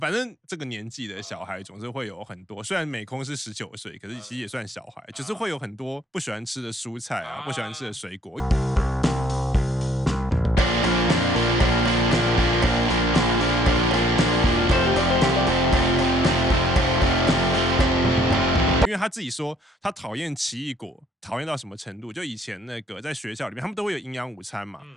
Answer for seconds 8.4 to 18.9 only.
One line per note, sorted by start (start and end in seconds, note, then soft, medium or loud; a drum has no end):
8.51 8.75 C2 medium
8.51 kick loud
8.51 open hi-hat medium
8.76 9.01 C2 medium
8.76 kick medium
8.76 open hi-hat soft
9.03 9.52 C2 medium
9.03 snare loud
9.03 open hi-hat medium
9.30 open hi-hat soft
9.55 10.03 C2 medium
9.55 kick loud
9.55 open hi-hat medium
9.81 open hi-hat soft
10.06 10.31 C2 medium
10.06 snare medium
10.31 10.56 A#1 medium
10.31 mid tom medium
10.45 floor tom medium
10.57 10.82 A#1 medium
10.57 10.83 A#2 medium
10.57 10.83 D3 medium
10.57 10.83 F3 medium
10.57 10.84 A#3 medium
10.57 10.85 D4 medium
10.57 10.85 F4 medium
10.57 kick loud
10.57 open hi-hat medium
10.57 cowbell medium
10.83 11.07 A#1 medium
10.83 11.08 A#2 medium
10.83 11.08 D3 medium
10.83 11.09 F3 medium
10.83 11.09 A#3 medium
10.83 11.10 D4 medium
10.83 11.10 F4 medium
10.83 open hi-hat medium
10.83 cowbell medium
11.08 11.33 F2 medium
11.08 11.34 A#2 medium
11.08 11.34 D3 medium
11.08 11.35 F3 medium
11.08 11.35 A#3 medium
11.08 11.36 D4 medium
11.08 11.36 F4 medium
11.08 snare loud
11.08 open hi-hat medium
11.08 cowbell medium
11.35 11.59 A#1 medium
11.35 11.58 A#2 medium
11.35 11.59 D3 medium
11.35 11.59 F3 medium
11.35 11.60 A#3 medium
11.35 11.60 D4 medium
11.35 11.61 F4 medium
11.35 open hi-hat soft
11.60 12.10 A#1 loud
11.60 11.84 A#2 medium
11.60 11.85 D3 medium
11.60 11.86 F3 medium
11.60 11.85 A#3 medium
11.60 11.86 D4 medium
11.60 11.87 F4 loud
11.60 kick loud
11.60 open hi-hat medium
11.60 cowbell medium
11.85 12.10 A#2 medium
11.85 12.11 D3 medium
11.85 12.10 F3 medium
11.85 12.12 A#3 medium
11.85 12.12 D4 medium
11.85 12.13 F4 medium
11.85 open hi-hat soft
11.85 cowbell medium
12.11 12.37 A#1 medium
12.11 12.35 A#2 medium
12.11 12.36 D3 medium
12.11 12.36 F3 medium
12.11 12.37 A#3 medium
12.11 12.37 D4 medium
12.11 12.38 F4 medium
12.11 snare loud
12.11 open hi-hat medium
12.11 cowbell medium
12.37 12.63 A#1 medium
12.37 12.62 A#2 medium
12.37 12.62 D3 medium
12.37 12.62 F3 medium
12.37 12.63 A#3 medium
12.37 12.63 D4 medium
12.37 12.65 F4 medium
12.37 kick medium
12.37 open hi-hat soft
12.62 12.89 A#1 medium
12.62 12.88 A#2 medium
12.62 12.88 D3 medium
12.62 12.88 F3 medium
12.62 12.89 A#3 loud
12.62 12.89 D4 loud
12.62 12.91 F4 loud
12.62 kick loud
12.62 open hi-hat medium
12.62 cowbell medium
12.88 13.14 A#1 medium
12.88 13.13 A#2 medium
12.88 13.14 D3 medium
12.88 13.13 F3 medium
12.88 13.15 A#3 medium
12.88 13.15 D4 medium
12.88 13.16 F4 medium
12.88 open hi-hat soft
13.13 13.64 A#1 medium
13.13 13.39 A#2 medium
13.13 13.40 D3 medium
13.13 13.41 F3 medium
13.13 13.40 A#3 medium
13.13 13.41 D4 medium
13.13 13.42 F4 medium
13.13 snare loud
13.13 open hi-hat medium
13.13 cowbell medium
13.40 13.65 A#2 medium
13.40 13.66 D3 medium
13.40 13.67 F3 medium
13.40 13.67 A#3 medium
13.40 13.67 D4 medium
13.40 13.68 F4 medium
13.40 open hi-hat soft
13.66 14.16 A#1 medium
13.66 13.91 A#2 medium
13.66 13.92 D3 medium
13.66 13.93 F3 medium
13.66 13.92 A#3 medium
13.66 13.93 D4 medium
13.66 13.94 F4 medium
13.66 kick loud
13.66 open hi-hat medium
13.66 cowbell medium
13.91 14.16 A#2 medium
13.91 14.17 D3 medium
13.91 14.20 F3 medium
13.91 14.18 A#3 medium
13.91 14.18 D4 medium
13.91 14.19 F4 medium
13.91 open hi-hat soft
13.91 cowbell medium
14.18 14.43 A#1 medium
14.18 14.42 A#2 medium
14.18 14.43 D3 medium
14.18 14.44 F3 medium
14.18 14.44 A#3 medium
14.18 14.44 D4 medium
14.18 14.45 F4 loud
14.18 snare loud
14.18 open hi-hat medium
14.18 cowbell medium
14.43 14.69 E1 medium
14.43 14.68 A#2 medium
14.43 14.68 D3 medium
14.43 14.71 F3 medium
14.43 14.69 A#3 medium
14.43 14.69 D4 medium
14.43 14.71 F4 medium
14.43 kick medium
14.43 open hi-hat soft
14.69 14.94 F1 medium
14.69 14.95 F2 loud
14.69 14.95 C3 medium
14.69 14.96 F3 medium
14.69 14.97 A3 loud
14.69 14.97 C4 medium
14.69 14.98 F4 loud
14.69 14.84 C5 medium
14.69 kick loud
14.69 open hi-hat medium
14.69 cowbell medium
14.86 14.97 G4 medium
14.95 15.20 F1 medium
14.95 15.20 F2 medium
14.95 15.20 C3 medium
14.95 15.21 F3 medium
14.95 15.21 A3 medium
14.95 15.22 C4 medium
14.95 15.23 F4 medium
14.95 15.09 D5 medium
14.95 open hi-hat medium
14.95 cowbell medium
15.10 15.22 C5 medium
15.20 15.46 C2 medium
15.20 15.47 F2 medium
15.20 15.47 C3 medium
15.20 15.48 F3 medium
15.20 15.49 A3 medium
15.20 15.49 C4 medium
15.20 15.49 F4 medium
15.20 15.35 G4 medium
15.20 snare loud
15.20 open hi-hat medium
15.20 cowbell medium
15.36 15.48 D5 medium
15.47 15.71 F1 medium
15.47 15.73 F2 medium
15.47 15.73 C3 medium
15.47 15.74 F3 medium
15.47 15.74 A3 medium
15.47 15.74 C4 medium
15.47 15.75 F4 medium
15.47 15.74 C5 medium
15.47 open hi-hat medium
15.72 16.22 F1 medium
15.72 15.98 F2 medium
15.72 15.98 C3 medium
15.72 16.00 F3 medium
15.72 15.99 A3 medium
15.72 16.00 C4 loud
15.72 16.01 F4 loud
15.72 kick loud
15.72 open hi-hat medium
15.72 cowbell medium
15.99 16.25 F2 medium
15.99 16.26 C3 medium
15.99 16.27 F3 medium
15.99 16.26 A3 medium
15.99 16.27 C4 medium
15.99 16.28 F4 medium
15.99 open hi-hat soft
15.99 cowbell medium
16.25 16.49 F1 medium
16.25 16.50 F2 medium
16.25 16.51 C3 medium
16.25 16.52 F3 medium
16.25 16.52 A3 medium
16.25 16.52 C4 medium
16.25 16.54 F4 medium
16.25 snare loud
16.25 open hi-hat medium
16.25 cowbell medium
16.50 16.75 F1 medium
16.50 16.76 F2 medium
16.50 16.77 C3 medium
16.50 16.77 F3 medium
16.50 16.78 A3 medium
16.50 16.78 C4 medium
16.50 16.79 F4 medium
16.50 kick medium
16.50 open hi-hat soft
16.76 17.01 F1 medium
16.76 17.02 F2 medium
16.76 17.02 C3 medium
16.76 17.03 F3 medium
16.76 17.03 A3 medium
16.76 17.04 C4 medium
16.76 kick loud
16.76 open hi-hat medium
16.76 cowbell medium
16.80 17.04 F4 loud
17.02 17.26 F1 medium
17.02 17.28 F2 medium
17.02 17.29 C3 medium
17.02 17.29 F3 medium
17.02 17.29 A3 medium
17.02 17.30 C4 medium
17.02 17.30 F4 medium
17.02 kick medium
17.02 open hi-hat medium
17.02 cowbell medium
17.27 17.77 F1 medium
17.27 17.54 F2 medium
17.27 17.54 C3 medium
17.27 17.55 F3 medium
17.27 17.55 A3 medium
17.27 17.56 C4 medium
17.27 snare loud
17.27 open hi-hat medium
17.27 cowbell medium
17.31 17.56 F4 medium
17.54 17.78 F2 medium
17.54 17.79 C3 medium
17.54 17.80 F3 medium
17.54 17.80 A3 medium
17.54 17.80 C4 medium
17.54 17.81 F4 medium
17.54 open hi-hat soft
17.79 18.28 F1 medium
17.79 18.05 F2 medium
17.79 18.05 C3 medium
17.79 18.06 F3 medium
17.79 18.06 A3 medium
17.79 18.07 C4 medium
17.79 18.07 F4 medium
17.79 kick loud
17.79 snare medium
17.79 cowbell medium
18.05 18.31 F2 medium
18.05 18.32 C3 medium
18.05 18.32 F3 medium
18.05 18.32 A3 medium
18.05 18.33 C4 medium
18.05 18.33 F4 medium
18.05 high tom medium
18.18 high tom medium
18.30 18.55 F1 medium
18.30 18.55 F2 medium
18.30 18.56 C3 medium
18.30 18.57 F3 medium
18.30 18.57 A3 medium
18.30 18.58 C4 medium
18.30 mid tom medium
18.30 cowbell medium
18.34 18.58 F4 medium
18.56 18.81 A1 medium
18.56 18.81 F2 medium
18.56 18.81 C3 medium
18.56 18.82 F3 medium
18.56 18.82 A3 medium
18.56 18.82 C4 medium
18.56 18.82 F4 medium
18.56 floor tom medium
18.68 floor tom medium
18.81 18.85 A#1 medium
18.81 kick loud
18.81 crash loud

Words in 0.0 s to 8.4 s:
反正这个年纪的小孩总是会有很多，虽然美空是十九岁，可是其实也算小孩，就是会有很多不喜欢吃的蔬菜啊，不喜欢吃的水果。